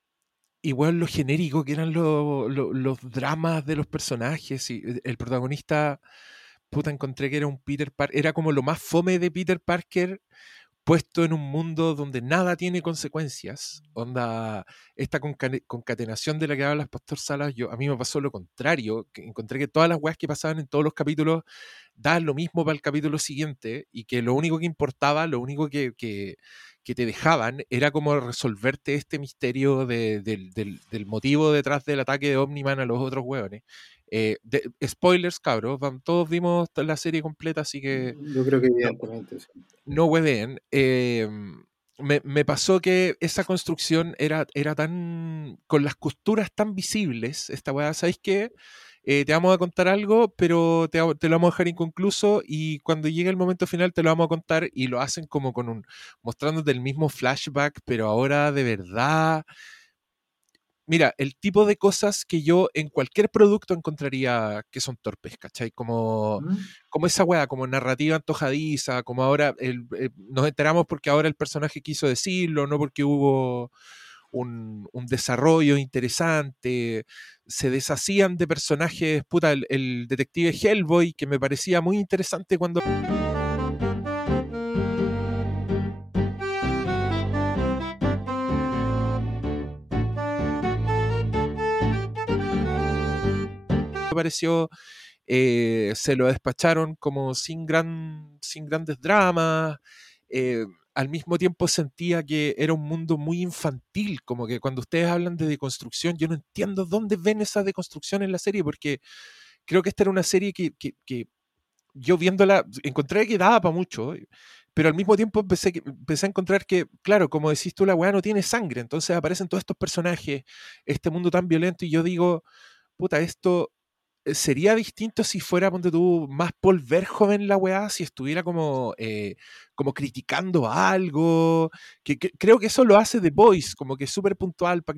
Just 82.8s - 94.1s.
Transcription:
<<
  \new Staff \with { instrumentName = "Bandoneon" } { \time 4/4 \key g \minor \tempo 4 = 127 << { g''16. fis''32 ees''8 d''8 c''8 bes'8 d''8 c''8 bes'8~ | bes'4. r2 g''8~ | g''8 fis''8 e''8 d''8 c''8 e''8 d''8 c''8~ | c''4. r2 d''8~ |
d''8 fis''8 a''8 bes''8 a''8 a''8. g''8 a''16 | bes''16 g''8 fis''16 g''4. r4 g''8 | } \\ { g'8 ees'8 d'8 c'8 bes8 d'8 c'8 bes8~ | bes4. r2 g'8~ | g'8 fis'8 e'8 d'8 c'8 e'8 d'8 c'8~ | c'4. r2 d'8~ |
d'8 fis'8 a'8 bes'8 a'8 a'8. g'8 a'16 | bes'16 g'8 fis'16 g'4. r4 g'8 | } >> }
  \new Staff \with { instrumentName = "Violin" } { \time 4/4 \key g \minor g'16. fis'32 ees'8 d'8 c'8 bes8 d'8 c'8 bes8~ | bes4. r2 g'8~ | g'8 fis'8 e'8 d'8 c'8 e'8 d'8 c'8~ | c'4. r2 d'8~ |
d'8 fis'8 a'8 bes'8 a'8 a'8. g'8 a'16 | bes'16 g'8 fis'16 g'4. r4 g'8 | }
  \new Staff \with { instrumentName = "String section" } { \time 4/4 \key g \minor <bes d' g'>8 <bes d' g'>4. <bes d' g'>8 r8 <bes d' g'>8 r8 | <bes ees' g'>8 <bes ees' g'>4. <bes ees' g'>8 r8 <bes ees' g'>8 r8 | <c' e' g'>8 <c' e' g'>4. <c' e' g'>8 r8 <c' e' g'>8 r8 | <a d' fis'>8 <a d' fis'>4. <a d' fis'>8 r8 <a d' fis'>8 r8 |
<a d' fis'>8 <a d' fis'>4. <a d' fis'>8 r8 <a d' fis'>8 r8 | <bes d' g'>8 <bes d' g'>4. <bes d' g'>8 r8 <bes d' g'>8 r8 | }
  \new Staff \with { instrumentName = "Nylon-string guitar" } { \time 4/4 \key g \minor <d g bes d' g'>8 <d g bes d' g'>8 r4 <d g bes d' g'>8 r8 <d g bes d' g'>8 r8 | <ees g bes ees' g'>8 <ees g bes ees' g'>8 r4 <ees g bes ees' g'>8 r8 <ees g bes ees' g'>8 r8 | <c e g c' e'>8 <c e g c' e'>8 r4 <c e g c' e'>8 r8 <c e g c' e'>8 r8 | <d a d' fis'>8 <d a d' fis'>8 r4 <d a d' fis'>8 r8 <d a d' fis'>8 r8 |
<d a d' fis'>8 <d a d' fis'>8 r4 <d a d' fis'>8 r8 <d a d' fis'>8 r8 | <d g bes d' g'>8 <d g bes d' g'>8 r4 <d g bes d' g'>8 r8 <d g bes d' g'>8 r8 | }
  \new Staff \with { instrumentName = "Double bass" } { \clef bass \time 4/4 \key g \minor g,,8 d,4. g,,8 r8 d,8 r8 | g,,8 g,,4. g,,8 r8 g,,8 r8 | c,8 g,,4. c,8 r8 g,,8 r8 | d,8 a,,4. d,8 r8 a,,8 r8 |
d,8 a,,4. d,8 r8 a,,8 r8 | g,,8 d,4. g,,8 r8 d,8 r8 | }
>>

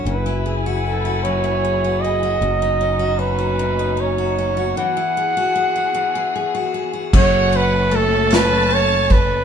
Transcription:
<<
  \new Staff \with { instrumentName = "Violin section" } { \time 6/8 \key fis \minor \tempo 4. = 51 r2. | r2. | r2. | fis''4 a''2 | }
  \new Staff \with { instrumentName = "Flugelhorn" } { \time 6/8 \key fis \minor b'8 r8 a'8 cis''4 dis''8~ | dis''4 b'4 cis''4 | fis''2~ fis''8 r8 | cis''8 b'8 a'8 b'8 cis''8 b'8 | }
  \new Staff \with { instrumentName = "Steel-string acoustic guitar" } { \time 6/8 \key fis \minor fis,16 e'16 gis'16 fis'8 fis'16 fis,16 e'16 gis'16 fis'16 gis'16 fis'16 | fis,16 dis'16 cis'16 fis'16 cis'16 fis'16 fis,16 dis'16 cis'16 fis'16 cis'16 fis'16 | e16 e'16 gis'16 fis'16 gis'16 fis'16 e16 e'16 gis'16 fis'16 gis'16 fis'16 | fis,8 cis'8 a8 cis'4 cis'8 | }
  \new Staff \with { instrumentName = "String section" } { \time 6/8 \key fis \minor << { <fis b' gis''>2. | <cis' dis'>2. | <e fis' gis'>2. | <fis fis' a'>2. | } \\ { e'2. | b2.~ | b2. | cis'2. | } >> }
  \new Staff \with { instrumentName = "Fingered electric bass" } { \clef bass \time 6/8 \key fis \minor fis,,2. | fis,,2. | r2. | fis,,2. | }
  \new DrumStaff \with { instrumentName = "Drums" } \drummode { \time 6/8 r4. r4. | r4. r4. | r4. r4. | <cymc bd>8 cymr8 cymr8 <cymr sn>8 cymr8 <bd cymr>8 | }
>>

